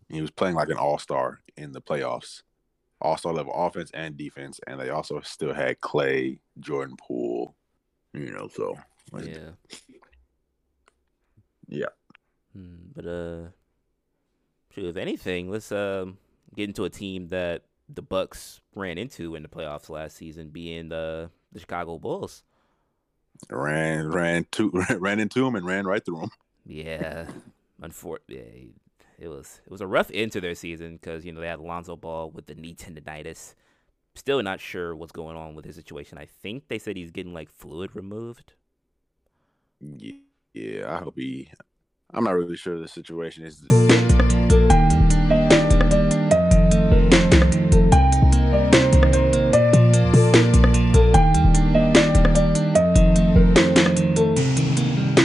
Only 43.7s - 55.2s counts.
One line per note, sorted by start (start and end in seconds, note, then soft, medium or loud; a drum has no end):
43.70 43.88 A#2 loud
43.70 44.08 A#2 loud
43.70 44.08 F3 medium
43.70 44.49 A#3 medium
43.70 46.28 A#3 medium
43.70 44.68 F4 medium
43.70 43.85 A4 medium
43.70 44.68 D5 medium
43.70 44.68 A5 medium
43.89 44.70 A#2 loud
43.89 44.46 A#4 medium
43.89 snare loud
43.89 clap loud
43.89 closed hi-hat medium
44.09 44.48 A#1 loud
44.09 44.28 F3 medium
44.09 closed hi-hat medium
44.20 cross-stick loud
44.30 44.70 F3 medium
44.30 closed hi-hat medium
44.50 44.69 A#1 loud
44.50 44.70 A#3 medium
44.50 44.65 A4 medium
44.50 closed hi-hat medium
44.70 44.92 D#1 loud
44.70 45.49 D#3 medium
44.70 46.30 D#3 medium
44.70 46.30 D4 medium
44.70 46.30 G4 medium
44.70 45.27 G5 loud
44.70 closed hi-hat medium
44.90 45.00 D#2 loud
44.90 45.69 G3 medium
44.90 closed hi-hat medium
45.00 45.68 D#1 loud
45.10 46.10 D4 medium
45.10 closed hi-hat medium
45.30 46.31 A#3 medium
45.30 45.46 D#5 medium
45.50 46.31 D#3 medium
45.50 45.88 D5 loud
45.50 snare loud
45.50 clap loud
45.50 closed hi-hat medium
45.70 46.09 D#1 loud
45.70 45.90 G3 medium
45.70 closed hi-hat medium
45.81 cross-stick loud
45.91 46.31 G3 medium
45.91 46.29 D5 medium
45.91 closed hi-hat medium
46.11 46.31 D4 medium
46.11 closed hi-hat medium
46.31 47.10 F2 loud
46.31 47.91 F3 medium
46.31 47.91 C4 medium
46.31 47.91 D#4 medium
46.31 47.91 A4 medium
46.31 46.88 D#5 loud
46.31 closed hi-hat medium
46.51 46.90 F1 loud
46.51 47.30 D#3 medium
46.51 closed hi-hat medium
46.71 47.71 A3 medium
46.71 closed hi-hat medium
46.91 47.30 F1 loud
46.91 47.92 F3 medium
46.91 47.07 A#4 medium
47.11 47.92 F2 medium
47.11 47.68 C5 medium
47.11 snare loud
47.11 clap loud
47.11 closed hi-hat medium
47.32 47.51 C2 loud
47.32 47.51 D#3 medium
47.32 snare loud
47.32 clap medium
47.32 closed hi-hat medium
47.42 cross-stick loud
47.52 47.92 D#3 medium
47.52 closed hi-hat medium
47.72 47.91 F1 loud
47.72 47.92 A3 medium
47.72 47.87 A4 medium
47.72 closed hi-hat medium
47.92 48.21 C2 loud
47.92 49.52 C3 medium
47.92 48.72 C3 medium
47.92 49.52 C4 medium
47.92 49.52 D#4 medium
47.92 49.52 A#4 medium
47.92 48.49 G5 loud
47.92 closed hi-hat medium
48.12 49.13 D#4 medium
48.12 closed hi-hat medium
48.22 48.64 C2 loud
48.32 49.32 A#3 medium
48.32 closed hi-hat medium
48.53 48.92 G3 medium
48.53 48.68 D5 medium
48.63 48.91 D2 loud
48.73 49.53 C3 medium
48.73 49.11 C5 loud
48.73 snare loud
48.73 clap loud
48.73 closed hi-hat medium
48.93 49.35 C2 loud
48.93 49.12 D#3 medium
48.93 closed hi-hat medium
49.03 cross-stick loud
49.13 49.53 D#3 medium
49.13 49.51 C5 medium
49.13 closed hi-hat medium
49.33 49.52 A#1 loud
49.33 49.53 A#3 medium
49.33 closed hi-hat medium
49.53 50.33 A#2 medium
49.53 51.13 A#3 medium
49.53 51.13 F4 medium
49.53 50.10 D5 loud
49.53 51.13 D5 medium
49.53 51.13 A5 medium
49.53 closed hi-hat medium
49.73 50.05 A#2 loud
49.73 50.53 F3 medium
49.73 closed hi-hat medium
49.93 50.93 A#3 medium
49.93 closed hi-hat medium
50.03 50.13 D2 loud
50.14 50.52 A#2 loud
50.14 50.29 A4 medium
50.14 open hi-hat medium
50.34 51.14 A#2 medium
50.34 50.91 A#4 medium
50.34 snare loud
50.34 clap loud
50.34 closed hi-hat medium
50.54 50.92 A#1 loud
50.54 50.73 F3 medium
50.54 closed hi-hat medium
50.64 cross-stick loud
50.74 51.14 F3 medium
50.74 closed hi-hat medium
50.94 51.13 A#1 loud
50.94 51.14 A#3 medium
50.94 51.09 A4 medium
50.94 closed hi-hat medium
51.14 51.36 D#1 loud
51.14 51.93 D#3 medium
51.14 52.74 D#3 medium
51.14 52.74 A#3 medium
51.14 52.74 D4 medium
51.14 52.74 G4 medium
51.14 51.71 G5 loud
51.14 closed hi-hat medium
51.34 51.44 D#2 loud
51.34 52.14 G3 medium
51.34 closed hi-hat medium
51.44 52.12 D#1 loud
51.54 52.54 D4 medium
51.54 closed hi-hat medium
51.75 52.75 A#3 medium
51.75 51.90 D#5 medium
51.95 52.75 D#3 medium
51.95 52.33 D5 loud
51.95 snare loud
51.95 clap loud
51.95 closed hi-hat medium
52.15 52.54 D#1 loud
52.15 52.34 G3 medium
52.15 closed hi-hat medium
52.25 cross-stick loud
52.35 52.75 G3 medium
52.35 52.73 D5 medium
52.35 closed hi-hat medium
52.55 52.75 D4 medium
52.55 closed hi-hat medium
52.75 53.55 F2 loud
52.75 54.35 F3 medium
52.75 54.35 C4 medium
52.75 54.35 D#4 medium
52.75 54.35 A4 medium
52.75 53.32 D#5 loud
52.75 closed hi-hat medium
52.95 53.34 F1 loud
52.95 53.75 D#3 medium
52.95 closed hi-hat medium
53.16 54.15 A3 medium
53.16 closed hi-hat medium
53.36 53.55 F1 loud
53.36 54.36 F3 medium
53.36 53.51 A#4 medium
53.56 54.36 F2 medium
53.56 54.13 C5 medium
53.56 snare loud
53.56 clap loud
53.56 closed hi-hat medium
53.76 53.95 D#3 medium
53.76 snare loud
53.76 clap medium
53.76 closed hi-hat medium
53.86 cross-stick loud
53.96 54.37 D#3 medium
53.96 closed hi-hat medium
54.16 54.37 A3 medium
54.16 54.32 A4 medium
54.16 closed hi-hat medium
54.36 55.16 C3 medium
54.36 closed hi-hat medium
54.36 downlifter medium
54.57 55.24 D#3 medium
54.57 closed hi-hat medium
54.77 54.97 A#3 medium
54.77 closed hi-hat medium
54.97 55.24 G3 medium
55.17 55.24 C3 medium
55.17 snare loud
55.17 clap loud
55.17 closed hi-hat medium